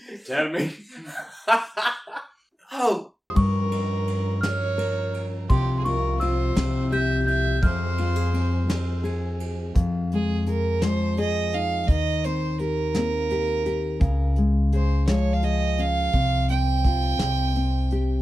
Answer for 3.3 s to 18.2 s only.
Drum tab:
RD |xxxxxx|xxxxxx|xxxxxx|------|
HH |------|------|------|xxxxxx|
SD |---o--|---o--|---o--|---o--|
BD |o-----|o-----|o-----|o-----|

RD |------|------|------|
HH |xxxxxx|xxxxxx|xxxxxx|
SD |---o--|---o--|---o--|
BD |o-----|o-----|o-o---|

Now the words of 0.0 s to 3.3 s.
"Tell me." Oh